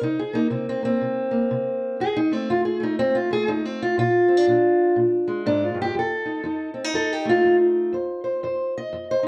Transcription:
steel-string acoustic guitar
0.01 C3 D#4
0.19 G#4
0.33 A#3 D#4
0.50 C3 C4
0.69 C4
0.83 A#3 C4
1.01 C3
1.31 A#3
1.51 C3
2.00 F2 G#4
2.17 D#4
2.31 A3 C4
2.50 F2 F4
2.65 G#4
2.80 A3 D#4
2.99 F2 C4
3.15 F4
3.31 A3 G#4
3.48 F2 D#4
3.65 C4
3.82 F4
3.98 A#2 F4
4.28 C4
4.37 D4
4.47 A#2 D4
4.96 A#2
5.28 G#3
5.46 G#2 D4
5.64 F4
5.74 G2
5.82 G4
5.95 F2
5.99 A4
6.25 D#4
6.44 F2 D#4
6.74 C4
6.84 D#4
6.94 F2 A4
7.13 G4
7.25 A3
7.29 F4
7.45 F2
7.93 F2 C5
8.24 C5
8.43 F2 C5
8.77 D#5
8.93 F2
9.11 C5
9.23 D#4

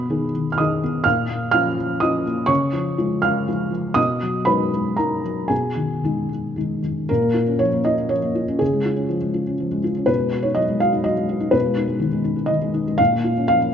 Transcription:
felt piano
Already playing: B2 B3 B4 B5
0.09 D#3 D#4 G#4
0.35 D#3
0.52 F6
0.58 D#3 D#4 G#4 D#5 D#6
0.84 B3
1.04 A#2 F5 F6
1.29 A#3
1.51 F3 C#4 F4 F5 F6
1.78 F3
2.00 F3 C#4 F4 D#5 D#6
2.25 A#3
2.46 C#3 C#5 C#6
2.73 F3
2.98 F3 G#3 F4
3.22 G#3 F5 F6
3.47 F3 G#3 F4
3.70 F3
3.94 B2 D#5 D#6
4.23 F#3
4.45 F#3 G#3 D#4 B4 B5
4.74 G#3
4.97 F#3 G#3 D#4 A#4 A#5
5.24 F#3
5.48 B2 G#4 G#5
5.76 D#3
6.03 D#3 G#3 D#4
6.29 G#3
6.56 D#3 G#3 D#4
6.83 D#3
7.09 A#2 A#4
7.22 A#3
7.34 F4
7.47 C#4
7.59 F3 C#5
7.73 A#3
7.85 F4 D#5
8.09 F3 C#5
8.23 A#3
8.35 F4
8.48 C#4
8.59 C#3 G#4
8.73 G#3
8.85 F4
8.96 C#4
9.09 F3
9.21 G#3
9.34 F4
9.47 C#4
9.60 F3
9.72 G#3
9.84 F4
9.97 C#4
10.06 B2 B4
10.18 G#3
10.32 F#4
10.43 D#4 C#5
10.55 F#3 D#5
10.68 G#3
10.80 F#4 F5
10.93 D#4
11.04 F#3 D#5
11.17 G#3
11.29 F#4
11.40 D#4
11.51 B2 B4
11.66 G#3
11.77 D#4
11.88 G#3
12.00 D#3
12.13 G#3
12.24 D#4
12.36 G#3
12.46 D#3 D#5
12.62 G#3
12.74 D#4
12.87 G#3
12.98 A#2 F5
13.12 A#3
13.24 F4
13.38 C#4
13.48 F3 F5
13.60 A#3

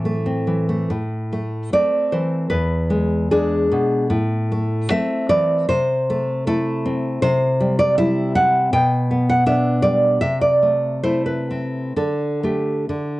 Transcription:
nylon-string guitar
Already playing: A2 E3 C4 A4
0.05 A3
0.26 C4
0.47 E3
0.69 A3
0.90 A2
1.33 A3
1.73 A3 C4 D5
2.12 E3 C5
2.50 E2 B4
2.90 G#3
3.31 G#3 D4 G#4
3.72 B2
4.10 A2
4.52 A3
4.90 A3 C4 E5
5.29 E3 D5
5.69 C3 C5
6.10 A3
6.47 A3 E4 A4
6.86 C4
7.22 C3 C5
7.60 G3
7.79 D5
7.98 G3 E4 E5
8.35 C4 F#5
8.73 B2 G5
9.11 B3
9.29 F#5
9.46 B3 D4 E5
9.82 G3 D5
10.21 C3 E5
10.41 D5
10.62 A3
11.03 A3 E4 C5
11.26 B4
11.51 C4
11.96 D3 A4
12.43 A3 G4
12.89 D3

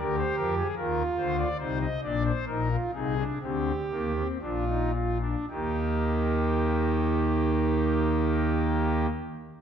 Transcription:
pipe organ
0.00 D2 D3 G4 A#4
0.18 C5
0.37 F2 F3 A#4
0.57 G#4
0.77 D#2 D#3 F4 A#4
1.18 D2 D3 C5
1.38 D5
1.59 C2 C3 D#4 C5
1.81 D#5
2.03 A#1 A#2 D4 D5
2.25 C5
2.47 A#1 A#2 D#4 A#4
2.71 F4
2.94 C2 C3 D#4 G#4
3.18 D4
3.42 D2 D3 C4 G4
3.92 D#2 D#3 A#3
4.16 C4
4.41 A#1 A#2 D4 F4
4.68 D#4
4.94 F4
5.21 D4
5.50 D#2 D#3 A#3 D#4 G4

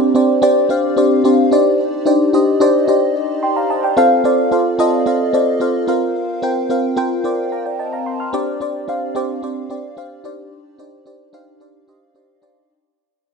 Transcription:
fm electric piano
Already playing: C4 D4 G4 C5 D5
0.15 C4 D4 G4 C5 D5
0.42 C4 D4 G4 C5 D5
0.69 C4 D4 G4 C5 F5
0.97 C4 D4 G4 C5 D5
1.24 C4 D4 G4 C5 D5
1.51 D4 D#4 G4 C5 D5
2.06 D4 D#4 G4 C5 D5
2.33 D4 D#4 G4 C5 D#5
2.60 D4 D#4 G4 C5 D5
2.87 D4 D#4 G4 C5 D5
3.43 G5 C6
3.56 F5 A#5
3.70 D#5 A5
3.84 D5 G5
3.97 C4 F4 A4 C5 F5
4.24 C4 F4 A4 C5 D5
4.51 C4 F4 A4 C5 F5
4.79 C4 F4 A4 C5 D#5
5.06 C4 F4 A4 C5 F5
5.33 C4 F4 A4 C5 D5
5.60 C4 F4 A4 C5 F5
5.87 C4 F4 A#4 C5 F5
6.42 C4 F4 A#4 C5 G5
6.70 C4 F4 A#4 C5 F5
6.96 C4 F4 A#4 C5 G5
7.24 C4 F4 A#4 C5 D5
7.52 F5 A#5
7.66 D5 G5
7.79 D#5 A5
7.93 F5 A#5
8.06 G5 C6
8.20 C6 F6
8.33 C4 D4 G4 C5 D5
8.60 C4 D4 G4 C5 D5
8.88 C4 D4 G4 C5 F5
9.15 C4 D4 G4 C5 D5
9.42 C4 D4 G4 C5 D5
9.70 C4 D4 G4 C5 D5
9.97 C4 D4 G4 C5 F5
10.24 D4 D#4 G4 C5 D5
10.78 D4 D#4 G4 C5 D5
11.06 D4 D#4 G4 C5 D5
11.33 D4 D#4 G4 C5 F5
11.60 D4 D#4 G4 C5 D5
11.87 D4 D#4 G4 C5 D#5
12.15 D4 D#4 G4 C5 D5
12.42 D4 D#4 G4 C5 D5

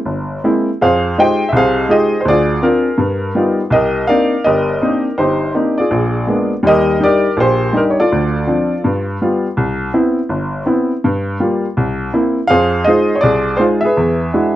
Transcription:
upright piano
0.05 G1
0.44 G#3 A#3 C4 E4
0.81 F2 G#4 C5 F5
1.18 G#3 D#4 F4 G4 C5 D#5 G5
1.49 C2 C3 E5
1.56 G#4 C5 F5
1.89 G#3 D#4 F4 G4 G#4 D#5
2.21 C5
2.25 D2 F4 G#4 D5
2.62 C4 D4 F4 A#4
2.98 G2
3.35 G3 B3 D#4 F4
3.70 C2 G4 A#4 D#5
4.07 A#3 C4 D4 D#4 A#4 D5 F5
4.44 G1 G4 A#4 D#5
4.82 A#3 C4 D4 D#4
5.18 G1 D#4 G4 C5
5.54 A#3 C4 D4 D#4
5.78 F4 G#4 D5
5.91 A#1
6.27 G#3 A#3 B3 D4
6.63 D#2 G3
6.67 G4 A#4 D#5
7.00 G3 D4 D#4 G4 D5
7.05 A#4
7.37 A#1 G4 C5
7.73 G3 D4 D#4 A#4
7.90 C#5
8.00 F4 A4 D5
8.12 D2
8.47 F3 C4 D4
8.84 G2
9.22 G3 B3 F4
9.57 C2
9.94 B3 C4 E4
10.29 G1
10.66 B3 C4 E4
11.04 G2
11.40 G3 A#3 F4
11.77 C2
12.13 A#3 C4 E4
12.47 F2 G#4 C5 F5
12.84 G#3 D#4 F4 G#4 C5 D#5
13.15 C#5
13.21 C2 G#4 D5
13.57 G#3 D#4 F4 C5
13.81 G#4 E5
13.85 B4
13.97 E2
14.34 G#3 D4 E4 F#4

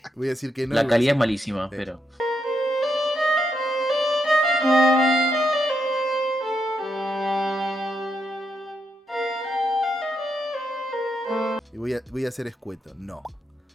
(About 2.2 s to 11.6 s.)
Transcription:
violin
Already playing: A#4
2.46 C5
2.83 D5
3.17 D#5
3.37 F5
3.55 C5
3.90 D5
4.27 D#5
4.45 F5
4.62 C4 D#5
4.99 F5
5.34 D#5
5.53 D5
5.70 C5
6.43 A4
6.81 G3 G4
9.10 A#4 F5
9.47 G5
9.83 F5
10.02 D#5
10.19 D5
10.54 C5
10.92 A#4
11.27 A3 C5

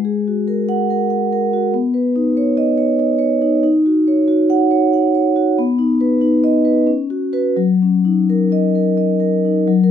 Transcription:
vibraphone
Already playing: G#3
0.05 G#4
0.28 F#4
0.48 A#4
0.69 F#5
0.90 A#4
1.10 F#5
1.33 A#4
1.53 F#4
1.74 B3
1.94 B4
2.16 D#4
2.37 C#5
2.57 D#5
2.78 C#5
2.99 D#5
3.19 C#5
3.42 D#4
3.63 D#4
3.86 F#4
4.08 C#5
4.28 F#4
4.50 F#5
4.71 C#5
4.93 F#5
5.15 C#5
5.36 F#4
5.59 B3
5.79 D#4
6.01 B4
6.21 D#4
6.44 D#5
6.65 B4
6.87 C#4
7.10 F#4
7.33 F#4 B4
7.56 F#3
7.82 C#4
8.05 D#4
8.30 A#4
8.52 D#5
8.75 A#4
8.97 D#5
9.20 A#4
9.45 D#4
9.67 F#3
9.84 A#4

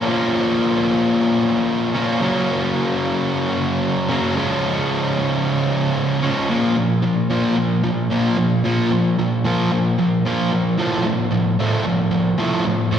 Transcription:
distorted electric guitar
0.07 A#2 F3 A#3 C#4
1.95 A#2 F3 A#3 C#4
2.21 F#2 C#3 F#3 A#3 C#4
4.08 F#2 C#3 F#3 A#3 C#4
4.35 C#3 F3 G#3 C#4
6.23 C#3 F3 G#3 C#4
6.50 A#2 F3 A#3
6.76 A#2 F3
7.03 A#2 F3
7.30 A#2 F3 A#3
7.57 A#2 F3
7.84 A#2 F3
8.10 A#2 F3 A#3
8.37 A#2 F3
8.64 A#2 F3 A#3
8.92 A#2 F3
9.19 A#2 F3
9.45 A#2 F3 A#3
9.72 A#2 F3
9.98 A#2 F3
10.25 A#2 F3 A#3
10.52 A#2 F3
10.78 A2 F3 A3
11.06 A2 F3
11.31 A2 F3
11.59 A2 F3 A3
11.85 A2 F3
12.11 A2 F3
12.38 A2 F3 A3
12.65 A2 F3
12.91 A2 F3 A3

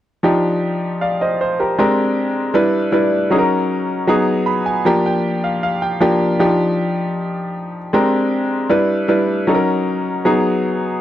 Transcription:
grand piano
0.23 F3 D4 D#4 G4
1.01 D5 F5
1.21 C5 D#5
1.41 C5
1.60 G4 A#4
1.78 G#3 C4 D4 G4 A#4
2.54 G3 D4 E4 B4
2.92 G3 D4 E4 B4
3.30 F#3 C#4 D#4 G#4
3.38 A#4
4.07 F#3 B3 D#4 G#4
4.46 B5
4.66 G#5
4.85 F3 A#3 D4 G4 A#5
5.06 G5
5.44 F5
5.63 F5
5.82 G5
6.00 F3 A#3 D4 G4
6.39 F3 D4 D#4 G4
7.93 G#3 C4 D4 G4 A#4
8.69 G3 D4 E4 B4
9.08 G3 D4 E4 B4
9.47 F#3 C#4 D#4 A4
9.55 A#4
10.25 F#3 B3 D#4 G#4

